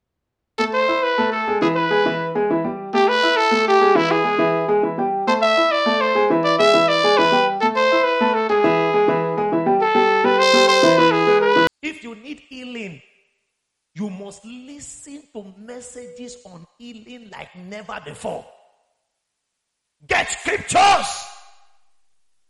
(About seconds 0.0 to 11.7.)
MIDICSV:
0, 0, Header, 1, 3, 480
1, 0, Start_track
1, 0, Key_signature, 0, "minor"
1, 0, Tempo, 292540
1, 722, Time_signature, 4, 2, 24, 8
1, 19153, End_track
2, 0, Start_track
2, 0, Title_t, "Trumpet"
2, 0, Program_c, 0, 56
2, 957, Note_on_c, 0, 69, 83
2, 1066, Note_off_c, 0, 69, 0
2, 1206, Note_on_c, 0, 72, 90
2, 1693, Note_on_c, 0, 71, 98
2, 1717, Note_off_c, 0, 72, 0
2, 2157, Note_off_c, 0, 71, 0
2, 2166, Note_on_c, 0, 69, 77
2, 2612, Note_off_c, 0, 69, 0
2, 2652, Note_on_c, 0, 68, 83
2, 2758, Note_off_c, 0, 68, 0
2, 2885, Note_on_c, 0, 71, 88
2, 3780, Note_off_c, 0, 71, 0
2, 4822, Note_on_c, 0, 67, 94
2, 5058, Note_on_c, 0, 71, 99
2, 5083, Note_off_c, 0, 67, 0
2, 5527, Note_on_c, 0, 69, 108
2, 5551, Note_off_c, 0, 71, 0
2, 6008, Note_off_c, 0, 69, 0
2, 6034, Note_on_c, 0, 67, 93
2, 6499, Note_on_c, 0, 64, 95
2, 6524, Note_off_c, 0, 67, 0
2, 6746, Note_on_c, 0, 68, 86
2, 6770, Note_off_c, 0, 64, 0
2, 7700, Note_off_c, 0, 68, 0
2, 8653, Note_on_c, 0, 72, 80
2, 8761, Note_off_c, 0, 72, 0
2, 8887, Note_on_c, 0, 76, 94
2, 9378, Note_on_c, 0, 74, 103
2, 9403, Note_off_c, 0, 76, 0
2, 9859, Note_on_c, 0, 72, 88
2, 9884, Note_off_c, 0, 74, 0
2, 10338, Note_off_c, 0, 72, 0
2, 10568, Note_on_c, 0, 74, 92
2, 10795, Note_off_c, 0, 74, 0
2, 10810, Note_on_c, 0, 76, 100
2, 11299, Note_on_c, 0, 74, 94
2, 11323, Note_off_c, 0, 76, 0
2, 11776, Note_on_c, 0, 71, 88
2, 11800, Note_off_c, 0, 74, 0
2, 12256, Note_off_c, 0, 71, 0
2, 12482, Note_on_c, 0, 69, 73
2, 12593, Note_off_c, 0, 69, 0
2, 12730, Note_on_c, 0, 72, 94
2, 13196, Note_on_c, 0, 71, 88
2, 13220, Note_off_c, 0, 72, 0
2, 13687, Note_on_c, 0, 69, 84
2, 13712, Note_off_c, 0, 71, 0
2, 13927, Note_off_c, 0, 69, 0
2, 13936, Note_on_c, 0, 68, 89
2, 15547, Note_off_c, 0, 68, 0
2, 16101, Note_on_c, 0, 69, 88
2, 16816, Note_on_c, 0, 71, 92
2, 16841, Note_off_c, 0, 69, 0
2, 17047, Note_on_c, 0, 72, 110
2, 17072, Note_off_c, 0, 71, 0
2, 17513, Note_off_c, 0, 72, 0
2, 17523, Note_on_c, 0, 72, 105
2, 18018, Note_on_c, 0, 71, 95
2, 18043, Note_off_c, 0, 72, 0
2, 18237, Note_on_c, 0, 68, 91
2, 18262, Note_off_c, 0, 71, 0
2, 18718, Note_off_c, 0, 68, 0
2, 18728, Note_on_c, 0, 71, 93
2, 19153, Note_off_c, 0, 71, 0
2, 19153, End_track
3, 0, Start_track
3, 0, Title_t, "Grand piano"
3, 0, Program_c, 1, 0
3, 966, Note_on_c, 1, 57, 64
3, 970, Note_on_c, 1, 69, 67
3, 973, Note_on_c, 1, 81, 70
3, 1358, Note_off_c, 1, 57, 0
3, 1361, Note_off_c, 1, 69, 0
3, 1362, Note_off_c, 1, 81, 0
3, 1444, Note_on_c, 1, 64, 58
3, 1450, Note_on_c, 1, 76, 65
3, 1453, Note_on_c, 1, 88, 66
3, 1838, Note_off_c, 1, 64, 0
3, 1841, Note_off_c, 1, 76, 0
3, 1843, Note_off_c, 1, 88, 0
3, 1932, Note_on_c, 1, 69, 83
3, 1934, Note_on_c, 1, 81, 77
3, 1936, Note_on_c, 1, 57, 77
3, 2322, Note_off_c, 1, 69, 0
3, 2324, Note_off_c, 1, 81, 0
3, 2325, Note_off_c, 1, 57, 0
3, 2421, Note_on_c, 1, 68, 68
3, 2425, Note_on_c, 1, 56, 73
3, 2425, Note_on_c, 1, 80, 71
3, 2611, Note_off_c, 1, 68, 0
3, 2613, Note_off_c, 1, 56, 0
3, 2613, Note_off_c, 1, 80, 0
3, 2653, Note_on_c, 1, 52, 80
3, 2657, Note_on_c, 1, 64, 77
3, 2660, Note_on_c, 1, 76, 84
3, 3043, Note_off_c, 1, 52, 0
3, 3046, Note_off_c, 1, 64, 0
3, 3047, Note_off_c, 1, 76, 0
3, 3124, Note_on_c, 1, 56, 70
3, 3127, Note_on_c, 1, 68, 73
3, 3134, Note_on_c, 1, 80, 78
3, 3321, Note_off_c, 1, 56, 0
3, 3323, Note_off_c, 1, 68, 0
3, 3327, Note_off_c, 1, 80, 0
3, 3374, Note_on_c, 1, 52, 83
3, 3378, Note_on_c, 1, 64, 72
3, 3383, Note_on_c, 1, 76, 74
3, 3764, Note_off_c, 1, 52, 0
3, 3766, Note_off_c, 1, 64, 0
3, 3770, Note_off_c, 1, 76, 0
3, 3858, Note_on_c, 1, 56, 82
3, 3863, Note_on_c, 1, 80, 78
3, 3864, Note_on_c, 1, 68, 79
3, 4050, Note_off_c, 1, 56, 0
3, 4053, Note_off_c, 1, 68, 0
3, 4053, Note_off_c, 1, 80, 0
3, 4109, Note_on_c, 1, 52, 69
3, 4110, Note_on_c, 1, 64, 74
3, 4114, Note_on_c, 1, 76, 66
3, 4296, Note_off_c, 1, 52, 0
3, 4297, Note_off_c, 1, 64, 0
3, 4299, Note_off_c, 1, 76, 0
3, 4336, Note_on_c, 1, 67, 69
3, 4340, Note_on_c, 1, 55, 69
3, 4341, Note_on_c, 1, 79, 66
3, 4726, Note_off_c, 1, 67, 0
3, 4728, Note_off_c, 1, 55, 0
3, 4729, Note_off_c, 1, 79, 0
3, 4812, Note_on_c, 1, 57, 69
3, 4818, Note_on_c, 1, 69, 69
3, 4828, Note_on_c, 1, 81, 67
3, 5204, Note_off_c, 1, 57, 0
3, 5208, Note_off_c, 1, 69, 0
3, 5213, Note_off_c, 1, 81, 0
3, 5301, Note_on_c, 1, 64, 64
3, 5303, Note_on_c, 1, 76, 73
3, 5308, Note_on_c, 1, 88, 67
3, 5690, Note_off_c, 1, 64, 0
3, 5691, Note_off_c, 1, 76, 0
3, 5694, Note_off_c, 1, 88, 0
3, 5761, Note_on_c, 1, 57, 81
3, 5765, Note_on_c, 1, 69, 80
3, 5773, Note_on_c, 1, 81, 77
3, 6158, Note_off_c, 1, 57, 0
3, 6161, Note_off_c, 1, 69, 0
3, 6165, Note_off_c, 1, 81, 0
3, 6253, Note_on_c, 1, 56, 75
3, 6257, Note_on_c, 1, 68, 77
3, 6259, Note_on_c, 1, 80, 71
3, 6448, Note_off_c, 1, 56, 0
3, 6451, Note_off_c, 1, 68, 0
3, 6452, Note_off_c, 1, 80, 0
3, 6486, Note_on_c, 1, 52, 83
3, 6491, Note_on_c, 1, 64, 77
3, 6493, Note_on_c, 1, 76, 86
3, 6882, Note_off_c, 1, 52, 0
3, 6885, Note_off_c, 1, 64, 0
3, 6886, Note_off_c, 1, 76, 0
3, 6958, Note_on_c, 1, 56, 70
3, 6960, Note_on_c, 1, 68, 74
3, 6967, Note_on_c, 1, 80, 70
3, 7160, Note_off_c, 1, 56, 0
3, 7161, Note_off_c, 1, 68, 0
3, 7165, Note_off_c, 1, 80, 0
3, 7195, Note_on_c, 1, 52, 76
3, 7199, Note_on_c, 1, 64, 79
3, 7208, Note_on_c, 1, 76, 72
3, 7596, Note_off_c, 1, 52, 0
3, 7598, Note_off_c, 1, 64, 0
3, 7604, Note_off_c, 1, 76, 0
3, 7683, Note_on_c, 1, 56, 84
3, 7686, Note_on_c, 1, 68, 75
3, 7693, Note_on_c, 1, 80, 77
3, 7884, Note_off_c, 1, 56, 0
3, 7885, Note_off_c, 1, 68, 0
3, 7889, Note_off_c, 1, 80, 0
3, 7927, Note_on_c, 1, 52, 64
3, 7929, Note_on_c, 1, 76, 64
3, 7935, Note_on_c, 1, 64, 65
3, 8126, Note_off_c, 1, 52, 0
3, 8127, Note_off_c, 1, 76, 0
3, 8131, Note_off_c, 1, 64, 0
3, 8168, Note_on_c, 1, 55, 69
3, 8181, Note_on_c, 1, 67, 73
3, 8183, Note_on_c, 1, 79, 76
3, 8564, Note_off_c, 1, 55, 0
3, 8572, Note_off_c, 1, 67, 0
3, 8573, Note_off_c, 1, 79, 0
3, 8648, Note_on_c, 1, 57, 72
3, 8653, Note_on_c, 1, 69, 71
3, 8664, Note_on_c, 1, 81, 75
3, 9044, Note_off_c, 1, 57, 0
3, 9048, Note_off_c, 1, 69, 0
3, 9054, Note_off_c, 1, 81, 0
3, 9138, Note_on_c, 1, 64, 68
3, 9143, Note_on_c, 1, 76, 63
3, 9146, Note_on_c, 1, 88, 63
3, 9530, Note_off_c, 1, 64, 0
3, 9534, Note_off_c, 1, 76, 0
3, 9535, Note_off_c, 1, 88, 0
3, 9610, Note_on_c, 1, 57, 75
3, 9618, Note_on_c, 1, 81, 79
3, 9621, Note_on_c, 1, 69, 76
3, 10006, Note_off_c, 1, 57, 0
3, 10011, Note_off_c, 1, 81, 0
3, 10013, Note_off_c, 1, 69, 0
3, 10093, Note_on_c, 1, 56, 74
3, 10096, Note_on_c, 1, 68, 74
3, 10107, Note_on_c, 1, 80, 77
3, 10291, Note_off_c, 1, 56, 0
3, 10293, Note_off_c, 1, 68, 0
3, 10299, Note_off_c, 1, 80, 0
3, 10341, Note_on_c, 1, 52, 80
3, 10347, Note_on_c, 1, 64, 77
3, 10351, Note_on_c, 1, 76, 78
3, 10732, Note_off_c, 1, 52, 0
3, 10736, Note_off_c, 1, 64, 0
3, 10738, Note_off_c, 1, 76, 0
3, 10810, Note_on_c, 1, 56, 73
3, 10818, Note_on_c, 1, 68, 78
3, 10818, Note_on_c, 1, 80, 68
3, 11009, Note_off_c, 1, 56, 0
3, 11014, Note_off_c, 1, 68, 0
3, 11014, Note_off_c, 1, 80, 0
3, 11051, Note_on_c, 1, 64, 75
3, 11054, Note_on_c, 1, 52, 72
3, 11062, Note_on_c, 1, 76, 72
3, 11447, Note_off_c, 1, 64, 0
3, 11449, Note_off_c, 1, 52, 0
3, 11453, Note_off_c, 1, 76, 0
3, 11548, Note_on_c, 1, 56, 74
3, 11551, Note_on_c, 1, 68, 73
3, 11560, Note_on_c, 1, 80, 83
3, 11740, Note_off_c, 1, 56, 0
3, 11742, Note_off_c, 1, 68, 0
3, 11747, Note_off_c, 1, 80, 0
3, 11792, Note_on_c, 1, 52, 65
3, 11795, Note_on_c, 1, 76, 63
3, 11796, Note_on_c, 1, 64, 72
3, 11983, Note_off_c, 1, 52, 0
3, 11984, Note_off_c, 1, 76, 0
3, 11985, Note_off_c, 1, 64, 0
3, 12010, Note_on_c, 1, 55, 71
3, 12016, Note_on_c, 1, 67, 70
3, 12026, Note_on_c, 1, 79, 78
3, 12406, Note_off_c, 1, 55, 0
3, 12410, Note_off_c, 1, 67, 0
3, 12416, Note_off_c, 1, 79, 0
3, 12508, Note_on_c, 1, 57, 64
3, 12508, Note_on_c, 1, 69, 66
3, 12521, Note_on_c, 1, 81, 70
3, 12897, Note_off_c, 1, 57, 0
3, 12897, Note_off_c, 1, 69, 0
3, 12905, Note_off_c, 1, 81, 0
3, 12989, Note_on_c, 1, 76, 69
3, 12990, Note_on_c, 1, 64, 65
3, 12999, Note_on_c, 1, 88, 72
3, 13377, Note_off_c, 1, 64, 0
3, 13377, Note_off_c, 1, 76, 0
3, 13383, Note_off_c, 1, 88, 0
3, 13460, Note_on_c, 1, 57, 83
3, 13466, Note_on_c, 1, 69, 84
3, 13476, Note_on_c, 1, 81, 83
3, 13852, Note_off_c, 1, 57, 0
3, 13855, Note_off_c, 1, 69, 0
3, 13861, Note_off_c, 1, 81, 0
3, 13936, Note_on_c, 1, 56, 71
3, 13941, Note_on_c, 1, 68, 76
3, 13948, Note_on_c, 1, 80, 78
3, 14133, Note_off_c, 1, 56, 0
3, 14135, Note_off_c, 1, 68, 0
3, 14139, Note_off_c, 1, 80, 0
3, 14176, Note_on_c, 1, 64, 77
3, 14177, Note_on_c, 1, 52, 81
3, 14178, Note_on_c, 1, 76, 93
3, 14569, Note_off_c, 1, 52, 0
3, 14569, Note_off_c, 1, 64, 0
3, 14570, Note_off_c, 1, 76, 0
3, 14663, Note_on_c, 1, 56, 74
3, 14673, Note_on_c, 1, 68, 81
3, 14673, Note_on_c, 1, 80, 72
3, 14856, Note_off_c, 1, 56, 0
3, 14862, Note_off_c, 1, 68, 0
3, 14862, Note_off_c, 1, 80, 0
3, 14897, Note_on_c, 1, 52, 87
3, 14905, Note_on_c, 1, 64, 75
3, 14916, Note_on_c, 1, 76, 77
3, 15289, Note_off_c, 1, 52, 0
3, 15293, Note_off_c, 1, 64, 0
3, 15300, Note_off_c, 1, 76, 0
3, 15376, Note_on_c, 1, 56, 78
3, 15385, Note_on_c, 1, 68, 82
3, 15387, Note_on_c, 1, 80, 81
3, 15571, Note_off_c, 1, 56, 0
3, 15576, Note_off_c, 1, 68, 0
3, 15577, Note_off_c, 1, 80, 0
3, 15622, Note_on_c, 1, 52, 65
3, 15627, Note_on_c, 1, 64, 72
3, 15631, Note_on_c, 1, 76, 71
3, 15814, Note_off_c, 1, 52, 0
3, 15817, Note_off_c, 1, 64, 0
3, 15820, Note_off_c, 1, 76, 0
3, 15852, Note_on_c, 1, 55, 82
3, 15856, Note_on_c, 1, 67, 71
3, 15861, Note_on_c, 1, 79, 69
3, 16049, Note_off_c, 1, 55, 0
3, 16050, Note_off_c, 1, 67, 0
3, 16054, Note_off_c, 1, 79, 0
3, 16322, Note_on_c, 1, 67, 70
3, 16323, Note_on_c, 1, 55, 74
3, 16332, Note_on_c, 1, 69, 74
3, 16718, Note_off_c, 1, 55, 0
3, 16718, Note_off_c, 1, 67, 0
3, 16724, Note_off_c, 1, 69, 0
3, 16802, Note_on_c, 1, 55, 75
3, 16810, Note_on_c, 1, 67, 76
3, 16812, Note_on_c, 1, 69, 77
3, 17197, Note_off_c, 1, 55, 0
3, 17202, Note_off_c, 1, 67, 0
3, 17203, Note_off_c, 1, 69, 0
3, 17285, Note_on_c, 1, 55, 92
3, 17299, Note_on_c, 1, 69, 88
3, 17300, Note_on_c, 1, 67, 85
3, 17678, Note_off_c, 1, 55, 0
3, 17686, Note_off_c, 1, 69, 0
3, 17687, Note_off_c, 1, 67, 0
3, 17767, Note_on_c, 1, 52, 100
3, 17779, Note_on_c, 1, 64, 99
3, 17780, Note_on_c, 1, 76, 88
3, 17962, Note_off_c, 1, 52, 0
3, 17969, Note_off_c, 1, 64, 0
3, 17970, Note_off_c, 1, 76, 0
3, 18017, Note_on_c, 1, 52, 87
3, 18028, Note_on_c, 1, 64, 94
3, 18034, Note_on_c, 1, 76, 95
3, 18404, Note_off_c, 1, 52, 0
3, 18410, Note_off_c, 1, 64, 0
3, 18414, Note_off_c, 1, 76, 0
3, 18489, Note_on_c, 1, 56, 82
3, 18492, Note_on_c, 1, 68, 75
3, 18500, Note_on_c, 1, 71, 77
3, 18878, Note_off_c, 1, 56, 0
3, 18880, Note_off_c, 1, 68, 0
3, 18885, Note_off_c, 1, 71, 0
3, 18966, Note_on_c, 1, 52, 77
3, 18975, Note_on_c, 1, 64, 73
3, 18978, Note_on_c, 1, 76, 78
3, 19153, Note_off_c, 1, 52, 0
3, 19153, Note_off_c, 1, 64, 0
3, 19153, Note_off_c, 1, 76, 0
3, 19153, End_track
0, 0, End_of_file